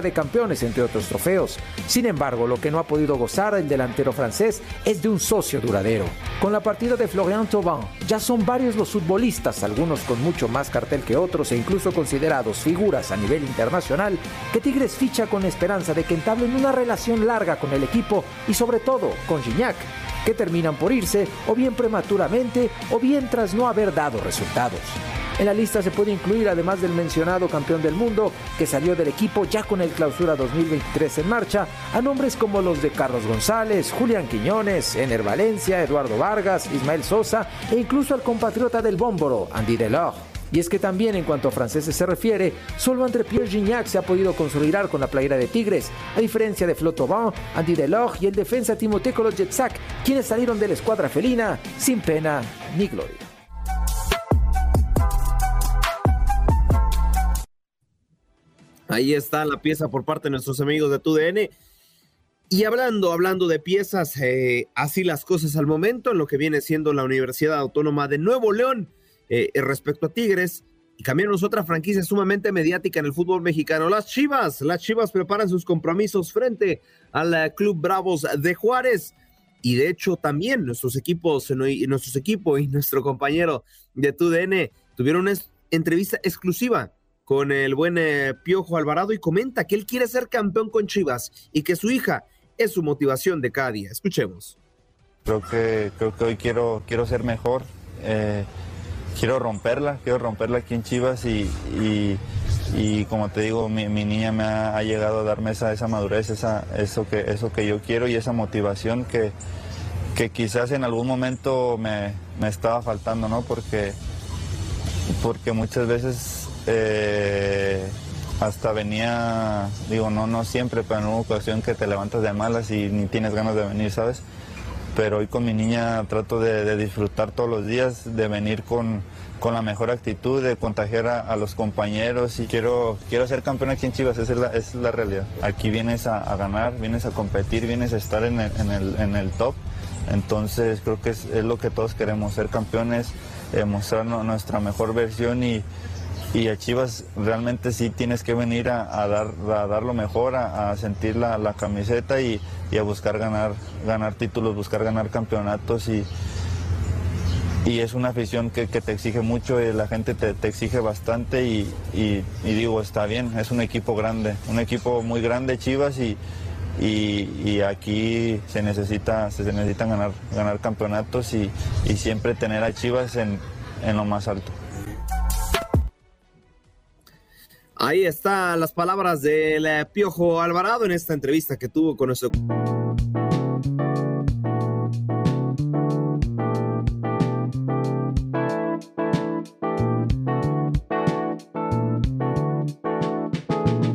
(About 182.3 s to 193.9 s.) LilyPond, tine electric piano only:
\new Staff \with { instrumentName = "Tine electric piano" } { \time 6/8 \key d \dorian \tempo 4. = 62 r16 <e a d' fis'>8 r8 <e a d' fis'>8 r8 <e a fis' d''>8 r16 | r16 <e a d' fis'>8 r8 <e a d' fis'>8 r8 <e a d' fis'>8 r16 | r16 <e a d' g'>8 r8 <e a d' g'>8 r8 <e a d' g'>8 r16 | r16 <e a d' e'>8 r8 <e a d' e'>8 r8 <e a d' g'>8 r16 |
r16 <e a d' fis'>8 r8 <e a d' fis'>8 r8 <e a d' a'>8 r16 | r16 <e a d' fis'>8 r8 <e a d' fis'>8 r8 <e a d' aes'>8 r16 | }